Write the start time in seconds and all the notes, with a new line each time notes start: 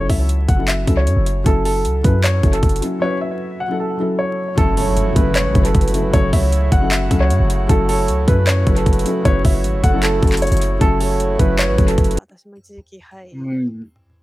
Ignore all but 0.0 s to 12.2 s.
Already playing: F#3 C#4 E4 A4
0.09 C#2 E5, kick, open hi-hat
0.29 closed hi-hat
0.48 F#1 F#5, kick, closed hi-hat
0.56 F#3 C#4 E4 A4
0.68 E5, clap, closed hi-hat
0.85 C#2 F#3 C#4 E4 A4, kick, closed hi-hat
0.97 C#5
1.07 F#2, closed hi-hat
1.17 F#1
1.26 closed hi-hat
1.44 F#1 F#3 C#4 E4 A4, kick, closed hi-hat
1.65 A4, open hi-hat
1.85 C#2, closed hi-hat
2.03 F#2 F#3 C#4 E4 A4 B4, kick, closed hi-hat
2.24 C#5, clap, closed hi-hat
2.42 F#1 F#3 C#4 E4 A4, kick, closed hi-hat
2.53 A4, closed hi-hat
2.63 F#1, kick, closed hi-hat
2.69 closed hi-hat
2.76 closed hi-hat
2.81 F#3 C#4 E4 A4, closed hi-hat
3.00 F#3 C#4 E4 B4 C#5
3.21 E5
3.60 F#5
3.68 F#3 C#4 E4 A4
3.80 A4
3.97 F#3 C#4 E4 A4
4.19 C#5
4.55 F#1 C#3 F#3 A3 C#4 E4 F#4 A4, kick, closed hi-hat, impact
4.77 A4 C#5, open hi-hat
4.97 closed hi-hat
5.14 F#1 F#3 C#4 E4 A4 B4, kick, closed hi-hat
5.36 C#5, clap, closed hi-hat
5.45 A1
5.52 F#1 F#3 C#4 E4 A4, kick, closed hi-hat
5.65 A4, closed hi-hat
5.75 F#1, kick, closed hi-hat
5.81 closed hi-hat
5.88 closed hi-hat
5.92 F#3 C#4 E4 A4, closed hi-hat
6.11 F#1 F#3 C#4 E4 A4 C#5, kick, closed hi-hat
6.33 C#2 C#5 E5, kick, open hi-hat
6.52 closed hi-hat
6.72 F#1 F#5, kick, closed hi-hat
6.80 F#3 C#4 E4 A4
6.91 E5, clap, closed hi-hat
7.09 C#2 F#3 C#4 E4 A4, kick, closed hi-hat
7.20 C#5
7.30 F#2, closed hi-hat
7.40 F#1
7.50 closed hi-hat
7.68 F#1 F#3 C#4 E4 A4, kick, closed hi-hat
7.89 A4 C#5, open hi-hat
8.08 C#2, closed hi-hat
8.26 F#2 F#3 C#4 E4 A4 B4, kick, closed hi-hat
8.47 C#5, clap, closed hi-hat
8.65 F#1 F#3 C#4 E4 A4, kick, closed hi-hat
8.76 A4, closed hi-hat
8.86 F#1, kick, closed hi-hat
8.93 closed hi-hat
8.99 closed hi-hat
9.04 F#3 C#4 E4 A4, closed hi-hat
9.23 F#1 F#3 C#4 E4 B4 C#5, kick, closed hi-hat
9.45 F#1 C#5 E5, kick, open hi-hat
9.64 G#1, closed hi-hat
9.74 F#1
9.83 F#1 A4 F#5, kick, closed hi-hat
9.92 F#3 C#4 E4 A4
10.03 A4, clap, closed hi-hat
10.21 F#1 F#3 C#4 E4 A4, kick, closed hi-hat
10.27 closed hi-hat
10.32 clap, closed hi-hat
10.37 closed hi-hat
10.42 C#5, closed hi-hat
10.47 closed hi-hat
10.52 F#1, closed hi-hat
10.57 closed hi-hat
10.62 closed hi-hat
10.79 F#1 F#3 C#4 E4 F#4 A4, kick, closed hi-hat
11.00 A4 C#5, open hi-hat
11.20 closed hi-hat
11.38 F#1 F#3 C#4 E4 A4 B4, kick, closed hi-hat
11.59 C#5, clap, closed hi-hat
11.69 A1
11.76 F#1 F#3 C#4 E4 A4, kick, closed hi-hat
11.88 A4, closed hi-hat
11.98 F#1, kick, closed hi-hat
12.04 closed hi-hat
12.11 closed hi-hat
12.16 F#3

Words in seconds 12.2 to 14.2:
私も一時期、はい。うん、